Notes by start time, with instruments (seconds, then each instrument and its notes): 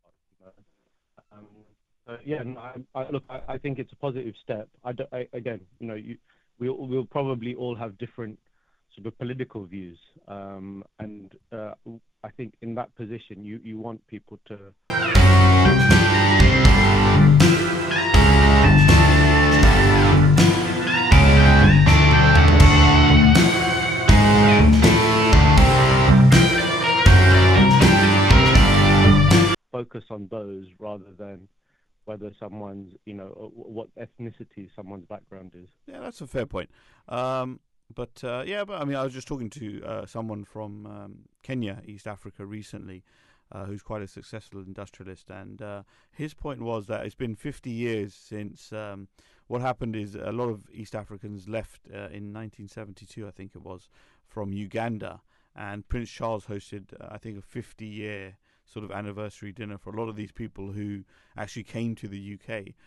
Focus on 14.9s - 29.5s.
Already playing: tonewheel organ E4 A#4 C5, lead electric guitar G5
15.15 picked electric bass F#2, overdriven electric guitar F#3 C#4 F#4, kick, open hi-hat
15.65 picked electric bass C2, overdriven electric guitar C3 G3, lead electric guitar G5
15.79 snare
15.89 picked electric bass G2, overdriven electric guitar G3 D4 G4, snare, open hi-hat
16.14 lead electric guitar A#5
16.40 picked electric bass C2, overdriven electric guitar C3 G3 C4, lead electric guitar C6, kick
16.64 picked electric bass G1, overdriven electric guitar G2 D3 G3, tonewheel organ F4 A4 B4 D5, kick, open hi-hat
17.15 picked electric bass G1, overdriven electric guitar G2 D3
17.40 tonewheel organ F4 G4 B4 E5, snare, open hi-hat
17.91 lead electric guitar A#5
18.14 picked electric bass C#2, overdriven electric guitar C#3 G#3 C#4, kick, open hi-hat
18.64 picked electric bass G1, overdriven electric guitar G2 D3, lead electric guitar A5
18.77 snare
18.88 picked electric bass D2, overdriven electric guitar D3 A3 D4, tonewheel organ A3 D4 A4 D5, snare, open hi-hat
19.51 snare
19.63 picked electric bass G1, overdriven electric guitar G2 D3 G3, tonewheel organ D4 F4 A4 B4, kick, open hi-hat
20.12 picked electric bass G1, overdriven electric guitar G2 D3
20.36 tonewheel organ B3 F4 B4 A5, snare, open hi-hat
20.87 lead electric guitar A#5
21.12 picked electric bass C#2, overdriven electric guitar C#3 G#3 C#4, lead electric guitar D6, kick, open hi-hat
21.37 lead electric guitar G5
21.62 picked electric bass G1, overdriven electric guitar G2 D3, lead electric guitar A#5
21.86 picked electric bass D2, overdriven electric guitar D3 A3 D4, tonewheel organ A3 D4 A4 D5, lead electric guitar D6, snare
22.11 lead electric guitar G5, high tom
22.35 lead electric guitar F#5, mid tom
22.48 floor tom
22.60 picked electric bass D2, overdriven electric guitar D3 A3 D4, tonewheel organ E4 F#4 A4 C5, kick, crash
23.10 picked electric bass D2, overdriven electric guitar D3 A3
23.35 tonewheel organ E3 F#4 C5, snare, open hi-hat
24.09 picked electric bass G#2, overdriven electric guitar G#3 D#4 G#4, kick, open hi-hat
24.59 picked electric bass D2, overdriven electric guitar D3 A3
24.72 snare
24.83 picked electric bass A2, overdriven electric guitar A3 E4 A4, snare, open hi-hat
25.32 picked electric bass D2, overdriven electric guitar D3 A3 D4, kick
25.57 picked electric bass C2, overdriven electric guitar C3 G3 C4, tonewheel organ E4 G4 A#4 D5, kick, open hi-hat
26.07 picked electric bass C2, overdriven electric guitar C3 G3
26.31 tonewheel organ E4 A#4 C5, lead electric guitar G5, snare, open hi-hat
26.58 lead electric guitar D5
26.84 lead electric guitar A#4
27.06 picked electric bass F#2, overdriven electric guitar F#3 C#4 F#4, lead electric guitar G5, kick, open hi-hat
27.32 lead electric guitar D5
27.55 picked electric bass C2, overdriven electric guitar C3 G3, lead electric guitar A#4
27.69 snare
27.80 picked electric bass G2, overdriven electric guitar G3 D4 G4, lead electric guitar G5, snare, open hi-hat
28.03 lead electric guitar D5
28.28 picked electric bass C2, overdriven electric guitar C3 G3 C4, lead electric guitar A#4, kick
28.44 snare
28.53 picked electric bass G1, overdriven electric guitar G2 D3 G3, tonewheel organ F4 A4 B4 D5, lead electric guitar D5, kick, open hi-hat
29.04 picked electric bass G1, overdriven electric guitar G2 D3
29.27 tonewheel organ F4 B4 F5 A5, snare, open hi-hat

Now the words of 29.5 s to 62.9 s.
focus on those rather than whether someone's, you know, uh, what ethnicity someone's background is. Yeah, that's a fair point. Um, but uh, yeah, but I mean, I was just talking to uh, someone from um, Kenya, East Africa, recently, uh, who's quite a successful industrialist, and uh, his point was that it's been 50 years since um, what happened is a lot of East Africans left uh, in 1972, I think it was, from Uganda, and Prince Charles hosted, I think, a 50-year sort of anniversary dinner for a lot of these people who actually came to the UK.